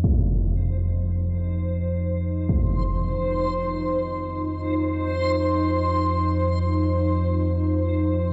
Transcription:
0.00 8.32 D#4 medium
0.00 8.32 F4 medium
0.00 8.32 C5 medium
0.00 impact medium
0.05 8.32 F2 medium
0.05 8.32 F3 medium
0.05 8.32 C5 medium
2.49 impact medium

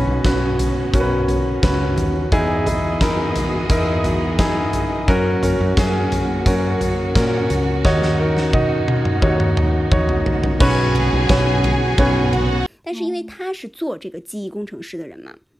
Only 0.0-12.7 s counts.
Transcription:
0.00 0.55 B2 medium
0.00 2.29 B3 medium
0.00 0.25 C#4 medium
0.00 2.29 C#4 medium
0.00 0.25 F#4 medium
0.00 2.28 F#4 medium
0.00 0.25 B4 loud
0.07 0.23 B1 medium
0.24 0.90 B1 medium
0.24 0.78 C#4 medium
0.24 0.78 F#4 medium
0.24 0.78 B4 medium
0.24 kick loud
0.24 snare medium
0.24 closed hi-hat medium
0.59 closed hi-hat medium
0.59 floor tom medium
0.94 1.59 B1 medium
0.94 1.47 C#4 medium
0.94 1.47 F#4 medium
0.94 1.00 A#4 medium
0.94 kick medium
0.94 closed hi-hat medium
1.00 1.50 B4 medium
1.28 closed hi-hat medium
1.28 floor tom soft
1.63 1.95 C#2 medium
1.63 2.16 C#4 medium
1.63 2.16 F#4 medium
1.63 2.16 B4 medium
1.63 kick loud
1.63 snare loud
1.63 closed hi-hat medium
1.97 2.29 D#2 medium
1.97 closed hi-hat medium
1.97 floor tom medium
2.31 3.66 E2 medium
2.31 5.05 E3 medium
2.31 3.32 E3 medium
2.31 5.05 B3 medium
2.31 2.59 D#4 loud
2.31 2.59 E4 medium
2.31 5.05 F#4 medium
2.31 5.05 G#4 medium
2.31 2.59 G#4 loud
2.31 5.05 D#5 medium
2.31 kick loud
2.31 closed hi-hat medium
2.66 2.93 D#4 medium
2.66 2.93 E4 medium
2.66 2.93 G#4 medium
2.66 closed hi-hat medium
2.66 floor tom medium
3.01 3.54 D#4 medium
3.01 3.54 E4 medium
3.01 3.54 A#4 medium
3.01 kick loud
3.01 snare loud
3.01 closed hi-hat medium
3.35 closed hi-hat medium
3.35 floor tom medium
3.70 4.70 E2 medium
3.70 4.23 D#4 medium
3.70 4.23 E4 medium
3.70 4.23 A#4 medium
3.70 kick loud
3.70 closed hi-hat medium
4.04 closed hi-hat medium
4.04 floor tom medium
4.39 4.92 D#4 medium
4.39 4.93 E4 medium
4.39 4.93 G#4 medium
4.39 kick loud
4.39 snare loud
4.39 closed hi-hat medium
4.73 closed hi-hat medium
4.73 floor tom medium
5.08 5.56 F#2 loud
5.08 7.82 A#3 medium
5.08 5.35 C#4 medium
5.08 10.57 C#4 medium
5.08 5.35 F#4 loud
5.08 10.57 F#4 medium
5.08 5.35 A#4 loud
5.08 kick loud
5.08 closed hi-hat medium
5.43 5.69 C#4 medium
5.43 5.69 F#4 medium
5.43 5.70 A#4 medium
5.43 closed hi-hat medium
5.43 floor tom medium
5.60 5.76 F#2 medium
5.77 6.42 F#2 medium
5.77 6.31 C#4 medium
5.77 6.31 F#4 medium
5.77 6.31 G#4 medium
5.77 kick loud
5.77 snare loud
5.77 closed hi-hat medium
6.12 closed hi-hat medium
6.12 floor tom medium
6.46 7.11 F#2 medium
6.46 7.00 C#4 medium
6.46 7.00 F#4 medium
6.46 7.00 A#4 medium
6.46 kick loud
6.46 closed hi-hat medium
6.81 closed hi-hat medium
6.81 floor tom medium
7.15 7.48 A#2 medium
7.15 7.68 C#4 medium
7.15 7.69 F#4 medium
7.15 7.69 A#4 medium
7.15 kick loud
7.15 snare loud
7.15 closed hi-hat medium
7.50 7.82 C#2 medium
7.50 closed hi-hat medium
7.85 9.19 D#2 medium
7.85 8.84 D#3 medium
7.85 10.58 D#4 medium
7.85 8.11 D#4 loud
7.85 8.11 F#4 medium
7.85 8.11 C#5 loud
7.85 kick loud
7.85 snare medium
8.02 snare soft
8.19 8.46 D#4 medium
8.19 8.46 F#4 medium
8.19 8.46 A#4 medium
8.37 snare soft
8.53 9.07 D#4 medium
8.53 9.07 F#4 medium
8.53 9.07 D#5 medium
8.53 kick loud
8.53 high tom medium
8.88 high tom medium
9.05 mid tom medium
9.22 10.22 D#2 loud
9.22 9.76 D#4 medium
9.22 9.76 F#4 medium
9.22 9.76 C#5 medium
9.22 kick loud
9.40 mid tom medium
9.57 mid tom medium
9.91 10.45 D#4 medium
9.91 10.45 F#4 medium
9.91 10.45 C#5 medium
9.91 kick loud
9.91 mid tom medium
10.09 floor tom medium
10.26 floor tom medium
10.44 floor tom medium
10.60 11.09 B1 loud
10.60 11.60 B2 medium
10.60 12.67 B3 medium
10.60 11.14 C#4 loud
10.60 12.67 C#4 medium
10.60 11.14 F#4 medium
10.60 12.67 F#4 medium
10.60 12.30 G#4 medium
10.60 11.14 B4 medium
10.60 11.14 C#5 loud
10.60 12.30 G#5 medium
10.60 kick loud
10.60 crash loud
10.95 floor tom medium
10.95 ride medium
11.13 11.29 B1 medium
11.29 11.94 B1 medium
11.29 11.83 C#4 medium
11.29 11.83 F#4 medium
11.29 11.83 B4 medium
11.29 11.83 C#5 medium
11.29 kick loud
11.29 snare loud
11.29 ride medium
11.64 floor tom medium
11.64 ride medium
11.98 12.63 B1 loud
11.98 12.52 C#4 medium
11.98 12.52 F#4 medium
11.98 12.52 B4 medium
11.98 12.52 C#5 medium
11.98 kick loud
11.98 ride medium
12.33 12.67 F#4 medium
12.33 12.67 F#5 medium
12.33 floor tom medium
12.33 ride medium

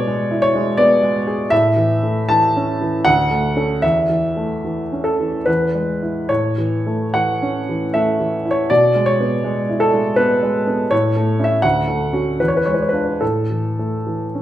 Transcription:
0.00 1.44 B2 medium
0.00 0.07 G#3 soft
0.00 0.21 B3 soft
0.00 0.40 C#5 medium
0.00 0.77 D5 medium
0.07 0.45 G#3 soft
0.31 0.69 E4 soft
0.42 0.78 C#5 medium
0.55 0.93 G#3 soft
0.77 1.17 B3 medium
0.77 1.51 D5 medium
1.03 1.42 G#3 soft
1.27 1.51 G#4 soft
1.50 3.03 A2 medium
1.50 2.30 E5 medium
1.76 2.20 E3 soft
2.03 2.46 A3 soft
2.29 2.71 E3 soft
2.29 3.06 A5 medium
2.57 2.97 C#4 soft
2.81 3.07 E3 soft
3.05 3.80 D2 medium
3.05 3.82 F#5 medium
3.31 3.72 A3 soft
3.56 3.80 C#4 soft
3.56 3.80 A4 soft
3.82 5.43 E2 soft
3.82 5.06 E5 medium
4.09 4.53 E3 soft
4.37 4.81 A3 soft
4.65 5.09 E3 soft
4.92 5.36 C#4 soft
5.04 5.46 A4 medium
5.20 5.47 E3 soft
5.46 6.26 E2 soft
5.46 6.28 B4 medium
5.75 6.18 G#3 soft
6.02 6.27 E4 soft
6.29 8.66 A2 soft
6.29 7.15 C#5 medium
6.58 7.04 E3 soft
6.87 7.32 A3 soft
7.14 7.58 E3 soft
7.14 7.93 F#5 medium
7.42 7.84 C#4 soft
7.69 8.10 E3 soft
7.94 8.35 A3 soft
7.94 8.51 E5 medium
8.20 8.60 E3 soft
8.45 8.70 E4 soft
8.51 8.70 C#5 medium
8.70 10.88 B2 soft
8.70 9.07 D5 medium
8.95 9.35 G#3 soft
9.06 9.81 C#5 medium
9.20 9.60 B3 soft
9.44 9.84 G#3 soft
9.69 10.09 E4 soft
9.80 10.17 A4 medium
9.94 10.33 G#3 soft
10.16 10.57 B3 soft
10.16 10.91 B4 medium
10.43 10.82 G#3 soft
10.67 10.92 B3 soft
10.91 11.62 A2 medium
10.91 11.45 C#5 medium
11.17 11.55 A3 soft
11.39 11.61 C#4 soft
11.39 11.61 E4 soft
11.44 11.63 E5 medium
11.62 12.37 D2 soft
11.62 12.39 F#5 medium
11.88 12.29 A3 soft
12.13 12.37 C#4 soft
12.13 12.37 F#4 soft
12.40 13.19 E2 soft
12.40 12.48 B4 medium
12.48 12.56 C#5 medium
12.57 12.65 B4 medium
12.65 13.11 G#3 soft
12.65 12.73 C#5 medium
12.74 12.82 B4 medium
12.82 12.90 C#5 soft
12.89 13.21 B4 medium
12.93 13.18 D4 soft
12.93 13.19 F4 soft
13.21 14.41 A2 soft
13.21 14.41 A4 medium
13.51 13.96 E3 soft
13.79 14.24 A3 soft
14.07 14.41 E3 soft
14.35 14.41 C#4 soft

